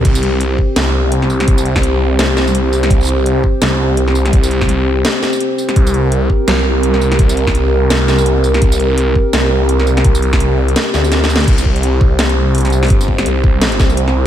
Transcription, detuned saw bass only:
0.05 C2
0.76 C2
1.48 C2
1.83 C2
2.19 C2
2.90 C2
3.62 C2
4.33 C2
4.69 C2
5.76 C2
6.48 C2
7.19 C2
7.55 C2
7.91 C2
8.62 C2
9.33 C2
10.05 C2
10.41 C2
10.94 D2
11.48 C2
12.19 C2
12.90 G1
13.26 C2
13.80 C2
14.15 C2

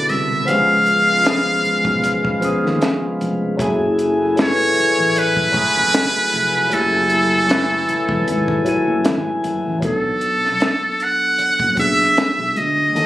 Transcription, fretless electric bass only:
0.10 C2
0.49 C#2
1.66 muted fretless electric bass stroke
1.85 B1
2.44 muted fretless electric bass stroke
2.64 D#2
3.21 F1
3.60 F#1
4.78 muted fretless electric bass stroke
4.98 A1
5.55 muted fretless electric bass stroke
5.77 F#1
6.33 F1
6.73 F#1
7.90 muted fretless electric bass stroke
8.10 E1
8.28 G#1
8.67 muted fretless electric bass stroke
8.88 F#1
9.06 G#1
9.45 F#1
9.66 A1
9.83 B1
11.39 muted fretless electric bass stroke
11.60 F#1
12.38 B1
12.57 D2
12.95 D#2

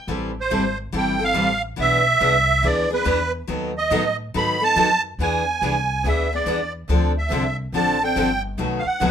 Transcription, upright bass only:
0.07 A1
0.51 G#1
0.93 G1
1.35 A1
1.79 B1
2.21 C2
2.63 D2
3.06 E2
3.48 D#2
3.91 A2
4.35 G#2
4.76 F#2
5.19 E2
5.62 C2
6.04 D2
6.46 E2
6.89 D2
7.31 C2
7.72 A1
8.16 G1
8.58 B1
8.85 muted upright bass stroke
9.01 C#2

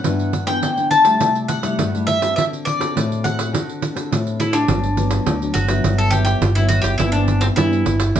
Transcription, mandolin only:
Already playing: F#5
0.47 G5
0.91 A5
1.49 F#5
2.07 E5
2.36 E5
2.65 D5
3.24 F#5
4.40 E4
4.53 D4
5.54 F#4
5.98 A4
6.11 G4
6.25 G4
6.55 E4
6.69 F#4
6.82 G4
6.98 E4
7.12 D4
7.41 C4
7.56 E4

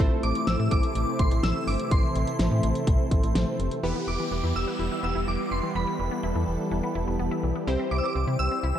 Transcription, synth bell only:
0.23 D6
0.47 E6
0.71 D6
1.19 C6
1.43 E6
1.68 D6
1.92 C6
4.08 D6
4.56 E6
5.04 E6
5.28 D6
5.52 C6
5.76 B5
7.91 D6
7.98 E6
8.05 D6
8.39 E6

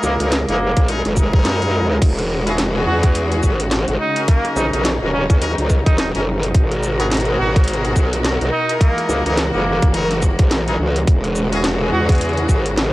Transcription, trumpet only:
0.04 A#3
0.21 A#3
0.48 A#3
2.87 F#4
3.03 F#4
4.00 D#4
4.28 A#3
4.56 D#4
4.73 D#4
5.13 C#4
5.30 C#4
5.86 D#4
5.98 D#4
7.39 F#4
7.56 F#4
8.52 D#4
8.81 A#3
9.09 A#3
9.25 A#3
9.53 A#3
11.93 F#4
12.09 F#4

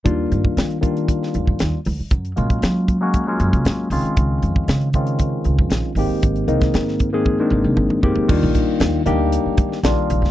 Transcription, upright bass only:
0.06 D#2
0.32 G2
0.57 D#3
1.35 D#2
1.47 G2
1.61 D#2
1.86 D2
2.00 muted upright bass stroke
2.11 F#2
2.38 A#2
2.63 F#3
3.40 F#2
3.53 C3
3.65 G#2
3.90 C#2
4.03 muted upright bass stroke
4.17 C#2
4.43 F2
4.68 C#3
5.45 C#2
5.58 F2
5.70 A#1
5.95 G#1
6.09 muted upright bass stroke
6.23 G#1
6.48 C2
6.74 G#2
7.51 G#1
7.64 C2
7.77 G#1
8.03 G1
8.16 muted upright bass stroke
8.29 D#2
8.43 A#1
8.80 D#2
9.06 D2
9.46 muted upright bass stroke
9.58 D#3
9.83 A#1
10.10 A#1
10.22 D2

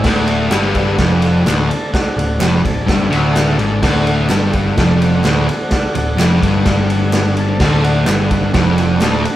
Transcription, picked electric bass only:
0.05 D1
0.51 G1
0.99 F1
1.46 D1
2.16 D1
2.41 F1
2.65 D1
2.89 G1
3.12 D1
3.60 G#1
3.83 D1
4.31 G1
4.78 F1
5.25 D1
5.96 D1
6.18 F1
6.43 G1
7.60 D1
8.09 G1
8.55 F1
9.03 D1

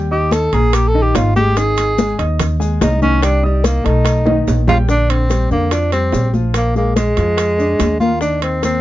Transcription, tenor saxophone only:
0.12 G4
0.33 A4
0.53 G#4
0.75 G4
0.88 A4
1.02 G4
1.16 F4
1.36 G4
1.58 G#4
2.83 D#4
3.02 C#4
3.23 D4
3.45 G3
3.66 A#3
3.85 D#4
4.69 F4
4.90 D4
5.10 C4
5.52 A#3
5.72 D4
5.93 C4
6.56 A#3
6.77 A#3
6.96 G#3
8.00 F4
8.21 D4
8.43 C4
8.65 C4

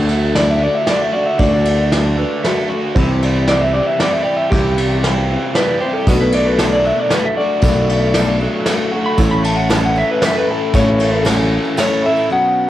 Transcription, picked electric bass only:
Already playing: D2
1.40 D2
2.96 C2
4.52 C2
6.07 B1
7.62 B1
9.18 A1
10.74 A1

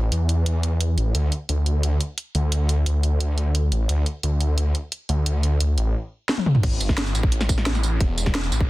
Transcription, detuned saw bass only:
Already playing: A1
0.12 E2
0.98 A1
1.15 D2
1.49 D2
2.35 D2
2.86 D2
3.72 A1
3.89 D2
4.23 D2
5.09 D2
5.61 D2
5.78 A1
6.63 A1
6.81 G1
7.15 A1
8.01 E1
8.52 A1

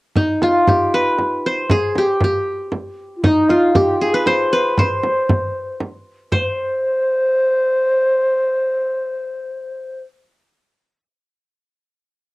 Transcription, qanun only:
0.16 D#4
0.43 F4
0.68 G4
0.94 B4
1.46 C5
1.71 G#4
1.98 G4
2.24 G4
3.24 D#4
3.50 F4
3.75 G4
4.01 G#4
4.14 B4
4.27 C5
4.53 B4
4.79 C5
6.32 C5

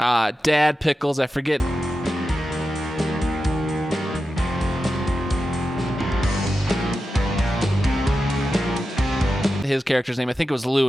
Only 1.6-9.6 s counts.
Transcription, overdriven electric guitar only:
Already playing: F2 C3 F3
2.04 F2 C3
2.08 F3
2.28 D#3 A#3 D#4
3.91 D#3 A#3 D#4
4.37 F2 C3 F3
5.99 F2 C3 F3
6.23 G2
6.47 G2
6.69 A#2
6.92 muted overdriven electric guitar stroke
7.15 G2
7.39 A#2
7.61 G2
7.84 C3
8.06 C#3
8.53 A#2
8.75 muted overdriven electric guitar stroke
8.98 C3
9.20 G2
9.43 G2

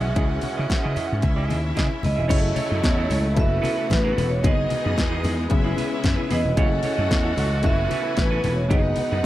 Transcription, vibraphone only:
Already playing: E5
2.05 D#5
3.40 E5
3.94 B4
4.29 C#5
4.48 D#5
6.33 D#5
7.66 E5
8.20 B4
8.55 C#5
8.73 D#5

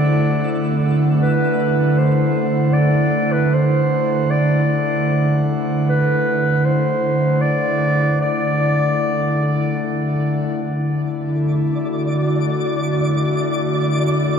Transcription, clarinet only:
Already playing: D5
1.22 B4
1.98 C5
2.73 D5
3.32 B4
3.54 C5
4.30 D5
5.89 B4
6.65 C5
7.41 D5
8.21 D5

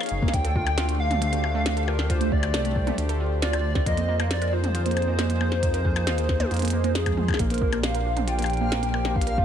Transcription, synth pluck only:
0.00 A#4
0.23 A#3
0.45 A4
0.56 F4
0.78 F4
0.89 A3
1.11 A3
1.22 A3
1.33 A3
1.44 A3
1.55 A3
1.77 A4
1.88 F4
2.10 F4
2.21 A3
2.43 A3
2.54 A3
2.65 A3
2.76 A3
2.87 A3
3.09 A4
3.20 F4
3.42 F4
3.53 A3
3.75 A3
3.86 A#3
3.97 A#3
4.08 A#3
4.19 A#3
4.42 A#4
4.53 F4
4.75 F4
4.86 A#3
5.08 A#3
5.19 A#3
5.30 A#3
5.41 A#3
5.52 A#3
5.74 A#4
5.85 F4
6.07 F4
6.18 A#3
6.40 A#3
6.51 A#3
6.62 A#3
6.73 A#3
6.84 A#3
7.06 G#3
7.17 F3
7.28 A#3
7.39 A#3
7.50 A#3
7.62 A#3
7.73 A#3
7.95 A#4
8.06 F4
8.17 D4
8.28 F4
8.39 A#3
8.61 A#3
8.72 A#3
8.83 A#3
8.94 A#3
9.05 A#3
9.27 A#4
9.38 F4

